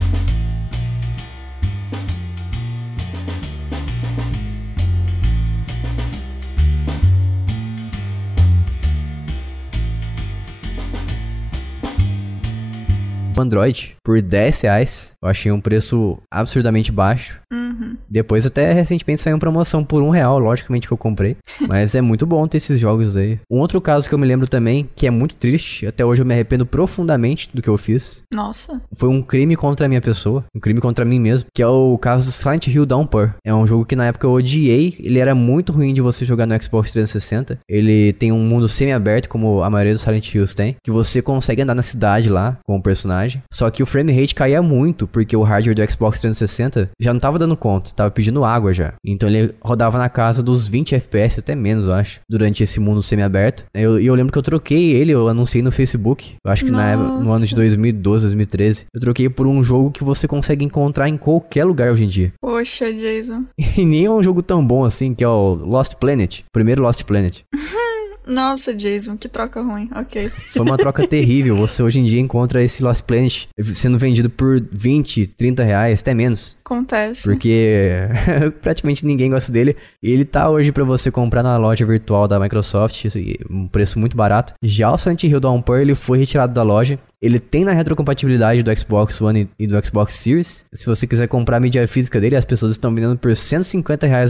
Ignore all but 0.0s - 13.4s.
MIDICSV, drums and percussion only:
0, 0, Header, 1, 2, 480
1, 0, Start_track
1, 0, Key_signature, -1, "major"
1, 0, Tempo, 450789
1, 1248, Time_signature, 3, 2, 24, 8
1, 14243, End_track
2, 0, Start_track
2, 0, Title_t, "Drums"
2, 140, Note_on_c, 9, 38, 40
2, 247, Note_off_c, 9, 38, 0
2, 294, Note_on_c, 9, 44, 52
2, 294, Note_on_c, 9, 51, 58
2, 400, Note_off_c, 9, 44, 0
2, 400, Note_off_c, 9, 51, 0
2, 773, Note_on_c, 9, 44, 56
2, 773, Note_on_c, 9, 51, 64
2, 880, Note_off_c, 9, 44, 0
2, 880, Note_off_c, 9, 51, 0
2, 1087, Note_on_c, 9, 51, 44
2, 1194, Note_off_c, 9, 51, 0
2, 1257, Note_on_c, 9, 51, 62
2, 1363, Note_off_c, 9, 51, 0
2, 1733, Note_on_c, 9, 51, 57
2, 1840, Note_off_c, 9, 51, 0
2, 2048, Note_on_c, 9, 38, 44
2, 2154, Note_off_c, 9, 38, 0
2, 2217, Note_on_c, 9, 44, 44
2, 2217, Note_on_c, 9, 51, 51
2, 2323, Note_off_c, 9, 44, 0
2, 2323, Note_off_c, 9, 51, 0
2, 2525, Note_on_c, 9, 51, 44
2, 2631, Note_off_c, 9, 51, 0
2, 2692, Note_on_c, 9, 51, 67
2, 2798, Note_off_c, 9, 51, 0
2, 3177, Note_on_c, 9, 44, 50
2, 3177, Note_on_c, 9, 51, 59
2, 3284, Note_off_c, 9, 44, 0
2, 3284, Note_off_c, 9, 51, 0
2, 3337, Note_on_c, 9, 38, 27
2, 3443, Note_off_c, 9, 38, 0
2, 3489, Note_on_c, 9, 38, 41
2, 3490, Note_on_c, 9, 51, 42
2, 3596, Note_off_c, 9, 38, 0
2, 3597, Note_off_c, 9, 51, 0
2, 3649, Note_on_c, 9, 44, 49
2, 3649, Note_on_c, 9, 51, 59
2, 3756, Note_off_c, 9, 44, 0
2, 3756, Note_off_c, 9, 51, 0
2, 3958, Note_on_c, 9, 38, 47
2, 3959, Note_on_c, 9, 51, 44
2, 4064, Note_off_c, 9, 38, 0
2, 4065, Note_off_c, 9, 51, 0
2, 4128, Note_on_c, 9, 51, 66
2, 4235, Note_off_c, 9, 51, 0
2, 4290, Note_on_c, 9, 38, 28
2, 4396, Note_off_c, 9, 38, 0
2, 4447, Note_on_c, 9, 38, 43
2, 4554, Note_off_c, 9, 38, 0
2, 4615, Note_on_c, 9, 51, 53
2, 4722, Note_off_c, 9, 51, 0
2, 5094, Note_on_c, 9, 44, 50
2, 5094, Note_on_c, 9, 51, 54
2, 5200, Note_off_c, 9, 44, 0
2, 5200, Note_off_c, 9, 51, 0
2, 5404, Note_on_c, 9, 51, 43
2, 5511, Note_off_c, 9, 51, 0
2, 5573, Note_on_c, 9, 51, 60
2, 5679, Note_off_c, 9, 51, 0
2, 6052, Note_on_c, 9, 44, 53
2, 6052, Note_on_c, 9, 51, 64
2, 6158, Note_off_c, 9, 44, 0
2, 6158, Note_off_c, 9, 51, 0
2, 6214, Note_on_c, 9, 38, 28
2, 6321, Note_off_c, 9, 38, 0
2, 6369, Note_on_c, 9, 38, 42
2, 6369, Note_on_c, 9, 51, 48
2, 6475, Note_off_c, 9, 51, 0
2, 6476, Note_off_c, 9, 38, 0
2, 6522, Note_on_c, 9, 44, 39
2, 6522, Note_on_c, 9, 51, 52
2, 6629, Note_off_c, 9, 44, 0
2, 6629, Note_off_c, 9, 51, 0
2, 6837, Note_on_c, 9, 51, 43
2, 6943, Note_off_c, 9, 51, 0
2, 7007, Note_on_c, 9, 51, 66
2, 7114, Note_off_c, 9, 51, 0
2, 7320, Note_on_c, 9, 38, 48
2, 7321, Note_on_c, 9, 51, 42
2, 7426, Note_off_c, 9, 38, 0
2, 7428, Note_off_c, 9, 51, 0
2, 7491, Note_on_c, 9, 51, 49
2, 7598, Note_off_c, 9, 51, 0
2, 7968, Note_on_c, 9, 44, 52
2, 7968, Note_on_c, 9, 51, 61
2, 8075, Note_off_c, 9, 44, 0
2, 8075, Note_off_c, 9, 51, 0
2, 8276, Note_on_c, 9, 51, 42
2, 8383, Note_off_c, 9, 51, 0
2, 8443, Note_on_c, 9, 51, 66
2, 8549, Note_off_c, 9, 51, 0
2, 8914, Note_on_c, 9, 38, 35
2, 8915, Note_on_c, 9, 44, 51
2, 8915, Note_on_c, 9, 51, 58
2, 9021, Note_off_c, 9, 38, 0
2, 9022, Note_off_c, 9, 44, 0
2, 9022, Note_off_c, 9, 51, 0
2, 9234, Note_on_c, 9, 51, 46
2, 9235, Note_on_c, 9, 36, 48
2, 9340, Note_off_c, 9, 51, 0
2, 9341, Note_off_c, 9, 36, 0
2, 9400, Note_on_c, 9, 44, 44
2, 9400, Note_on_c, 9, 51, 64
2, 9507, Note_off_c, 9, 44, 0
2, 9507, Note_off_c, 9, 51, 0
2, 9878, Note_on_c, 9, 51, 63
2, 9985, Note_off_c, 9, 51, 0
2, 10356, Note_on_c, 9, 44, 52
2, 10356, Note_on_c, 9, 51, 58
2, 10462, Note_off_c, 9, 44, 0
2, 10462, Note_off_c, 9, 51, 0
2, 10670, Note_on_c, 9, 51, 43
2, 10776, Note_off_c, 9, 51, 0
2, 10832, Note_on_c, 9, 44, 42
2, 10832, Note_on_c, 9, 51, 60
2, 10938, Note_off_c, 9, 44, 0
2, 10938, Note_off_c, 9, 51, 0
2, 11152, Note_on_c, 9, 51, 44
2, 11259, Note_off_c, 9, 51, 0
2, 11320, Note_on_c, 9, 51, 65
2, 11427, Note_off_c, 9, 51, 0
2, 11476, Note_on_c, 9, 38, 30
2, 11582, Note_off_c, 9, 38, 0
2, 11643, Note_on_c, 9, 38, 42
2, 11749, Note_off_c, 9, 38, 0
2, 11800, Note_on_c, 9, 44, 57
2, 11800, Note_on_c, 9, 51, 59
2, 11906, Note_off_c, 9, 44, 0
2, 11906, Note_off_c, 9, 51, 0
2, 12279, Note_on_c, 9, 44, 51
2, 12279, Note_on_c, 9, 51, 57
2, 12385, Note_off_c, 9, 44, 0
2, 12385, Note_off_c, 9, 51, 0
2, 12600, Note_on_c, 9, 38, 61
2, 12601, Note_on_c, 9, 51, 41
2, 12706, Note_off_c, 9, 38, 0
2, 12707, Note_off_c, 9, 51, 0
2, 12769, Note_on_c, 9, 51, 68
2, 12876, Note_off_c, 9, 51, 0
2, 13242, Note_on_c, 9, 44, 44
2, 13242, Note_on_c, 9, 51, 60
2, 13348, Note_off_c, 9, 44, 0
2, 13348, Note_off_c, 9, 51, 0
2, 13555, Note_on_c, 9, 51, 43
2, 13662, Note_off_c, 9, 51, 0
2, 13729, Note_on_c, 9, 51, 53
2, 13836, Note_off_c, 9, 51, 0
2, 14210, Note_on_c, 9, 42, 41
2, 14243, Note_off_c, 9, 42, 0
2, 14243, End_track
0, 0, End_of_file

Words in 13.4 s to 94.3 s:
Android por 10 reais. Eu achei um preço absurdamente baixo. Uhum. Depois até recentemente saiu uma promoção por um real, logicamente que eu comprei. Mas é muito bom ter esses jogos aí. Um outro caso que eu me lembro também, que é muito triste, até hoje eu me arrependo profundamente do que eu fiz. Nossa. Foi um crime contra a minha pessoa, um crime contra mim mesmo, que é o caso do Silent Hill Downpour. É um jogo que na época eu odiei, ele era muito ruim de você jogar no Xbox 360. Ele tem um mundo semi-aberto, como a maioria dos Silent Hills tem, que você consegue andar na cidade lá com o personagem. Só que o frame rate caía muito, porque o hardware do Xbox 360 já não tava dando conta, tava pedindo água já. Então ele rodava na casa dos 20 FPS, até menos, eu acho, durante esse mundo semi-aberto. Eu- E eu, lembro que eu troquei ele, eu anunciei no Facebook, eu acho que na, época- no ano de Nossa. 2012, 2013. Eu troquei por um jogo que você consegue encontrar em qualquer lugar hoje em dia. Poxa, Jason. E nem é um jogo tão bom assim, que é o Lost Planet. Primeiro Lost Planet. Nossa, Jason, que troca ruim. Ok. Foi uma troca terrível. Você hoje em dia encontra esse Lost Planet sendo vendido por 20, 30 reais, até menos. Acontece. Porque praticamente ninguém gosta dele. Ele tá hoje pra você comprar na loja virtual da Microsoft, um preço muito barato. Já o Silent Hill Downpour, ele foi retirado da loja. Ele tem na retrocompatibilidade do Xbox One e do Xbox Series. Se você quiser comprar a mídia física dele, as pessoas estão vendendo por 150 reais